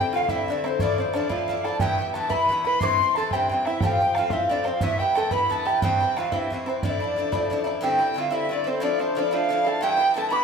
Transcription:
Already playing: E4 G4 G5
0.00 D3 C4
0.13 G2 D3 C4 F4 F5
0.17 E4
0.29 G2 D3 C4 E4 E5, bodhran
0.48 G2 D3 C4 D4 E4 D5, bodhran
0.64 D3 C4 E4 C5, bodhran
0.79 A2 F3 D4 E4 D5, bodhran
0.98 F3 C4 D4 E4 C5, bodhran
1.13 A2 F3 D4 E4 D5, bodhran
1.29 A2 F3 D4 E4 F4 F5, bodhran
1.48 A2 F3 D4 E4, bodhran
1.64 D4 E4 A4 A5, bodhran
1.68 F3
1.80 G2 E3 B3 E4 G4 G5, bodhran
1.98 E3 B3 E4, bodhran
2.14 G2 E3 B3 E4 A5, bodhran
2.29 G2 E3 B3 E4 B4 B5, bodhran
2.49 G2 E3 B3 E4, bodhran
2.65 B3 E4 B4 B5, bodhran
2.69 E3
2.79 G2 E3 C4 C6 D6, bodhran
2.83 E4 C5 C6
3.00 E3 C4 E4, bodhran
3.15 G2 E3 C4 A4 A5, bodhran
3.19 E4
3.31 E3 C4 E4 G4 G5, bodhran
3.35 G2
3.50 G2 E3 C4, bodhran
3.54 E4
3.65 C4 E4 E5, bodhran
3.70 E3
3.80 A2 F3 C4 G4 G5 A5, bodhran
3.85 F4 G5
3.99 C4 F4, bodhran
4.04 F3
4.14 A2 F3 F5, bodhran
4.18 C4 F4
4.30 A2 F3 C4 E4 F4 E5, bodhran
4.49 A2 F3 C4 D4 F4 D5, bodhran
4.64 F3 C4 F4 C5, bodhran
4.77 F5, bodhran
4.81 G2 E3 B3 E4 E5
4.99 E3 B3 E4 G4 G5, bodhran
5.15 G2 E3 B3 E4 A4 A5, bodhran
5.31 G2 E3 B3 E4 B4 B5, bodhran
5.50 G2 E3 B3 E4 A5, bodhran
5.65 E3 B3 E4 G4 G5, bodhran
5.82 G2 E3 C4 E4 G4 G5, bodhran
6.00 E3 C4 E4, bodhran
6.16 G2 E3 C4 E4 F4 F5, bodhran
6.32 G2 E3 C4 E4 E5, bodhran
6.50 G2 E3 C4 E4, bodhran
6.66 E3 C4 E4 C5, bodhran
6.83 A2 F3 D4 E4 D5 E5, bodhran
6.89 D5
7.00 F3 D4 E4, bodhran
7.16 A2 F3 D4 E4
7.32 A2 F3 D4 E4, bodhran
7.50 A2 F3 D4 E4, bodhran
7.64 F3 D4 E4, bodhran
7.81 G2 D3 C4 E4 G4 G5
7.86 G5
7.99 D3 C4 E4
8.14 G2 D3 C4 E4 F4
8.20 F5
8.30 G2 D3 C4 E4 E5
8.35 E5
8.49 G2 D3 C4 D5
8.53 E4 D5
8.64 D3 C4 E4 C5
8.69 C5
8.80 A2 F3 D4 E4 D5
8.99 F3 C4 D4 E4 C5
9.15 A2 F3 D4 E4 D5
9.31 A2 F3 D4 E4 F4 F5
9.49 A2 F3 D4 E4
9.64 F3 D4 E4 A4 A5
9.81 G2 E3 B3 E4 G4 G5 A5
9.89 G5
9.97 E3 B3 E4
10.14 G2 E3 B3 E4 A4 A5
10.30 G2 E3 B3 E4 B4 B5 D6
10.36 B5

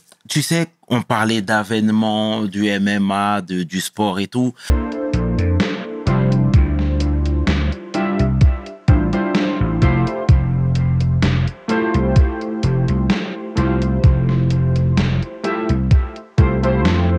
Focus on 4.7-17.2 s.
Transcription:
Already playing: A#3 D4 E4 A4 C5
4.92 closed hi-hat
5.13 A#1, closed hi-hat
5.38 F2, closed hi-hat
5.60 snare, closed hi-hat
6.06 F1 G3 D4 E4 F4 C5, closed hi-hat
6.32 closed hi-hat
6.54 D2, kick, closed hi-hat
6.79 snare
7.00 closed hi-hat
7.26 closed hi-hat
7.47 D2, snare, closed hi-hat
7.72 closed hi-hat
7.94 G3 D4 E4 F4 E5, closed hi-hat
8.19 C2, closed hi-hat
8.41 kick, closed hi-hat
8.66 closed hi-hat
8.88 A1 G3 D4 E4 F4 C5, kick, closed hi-hat
9.13 G3 D4 E4 F4 C5, closed hi-hat
9.35 snare, closed hi-hat
9.60 A1
9.81 F1 A3 E4 F4 G4 C5, kick, closed hi-hat
10.07 closed hi-hat
10.29 F1, kick, closed hi-hat
10.75 closed hi-hat
11.00 closed hi-hat
11.22 F1, snare, closed hi-hat
11.47 closed hi-hat
11.68 A3 E4 F4 G4 C5, closed hi-hat
11.94 C2, closed hi-hat
12.16 kick, closed hi-hat
12.41 closed hi-hat
12.63 F1, closed hi-hat
12.88 C2, closed hi-hat
13.10 snare, closed hi-hat
13.55 C2 A3 E4 F4 G4 C5, closed hi-hat
13.82 closed hi-hat
14.04 F1, kick, closed hi-hat
14.29 snare
14.51 closed hi-hat
14.76 closed hi-hat
14.98 F1, snare, closed hi-hat
15.23 closed hi-hat
15.44 A3 E4 F4 G4 E5, closed hi-hat
15.69 C2, closed hi-hat
15.91 kick, closed hi-hat
16.16 closed hi-hat
16.37 C2 A3 E4 F4 G4 C5, kick, closed hi-hat
16.63 A3 E4 F4 G4 C5, closed hi-hat
16.85 F2, snare, closed hi-hat

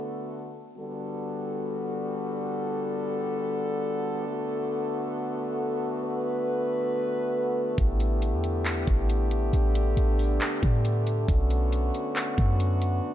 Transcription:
Already playing: D3 A3 B3 F#4 A4
0.77 D3 G3 B3 F#4 A4
4.28 A3 F#4
6.03 B4
7.78 A1 D3 E4 G4, kick, closed hi-hat
8.00 closed hi-hat
8.22 closed hi-hat
8.33 E2
8.44 closed hi-hat
8.65 clap, closed hi-hat
8.87 A1, kick, closed hi-hat
9.09 closed hi-hat
9.31 closed hi-hat
9.53 A1 D4, closed hi-hat
9.75 closed hi-hat
9.97 A1, closed hi-hat
10.19 open hi-hat
10.41 clap, closed hi-hat
10.63 A2, kick, closed hi-hat
10.85 closed hi-hat
11.07 closed hi-hat
11.28 B1 B3 C#4 F#4, kick, closed hi-hat
11.50 closed hi-hat
11.72 closed hi-hat
11.94 closed hi-hat
12.16 clap, closed hi-hat
12.38 F#2, kick, closed hi-hat
12.60 closed hi-hat
12.82 closed hi-hat
13.04 D4

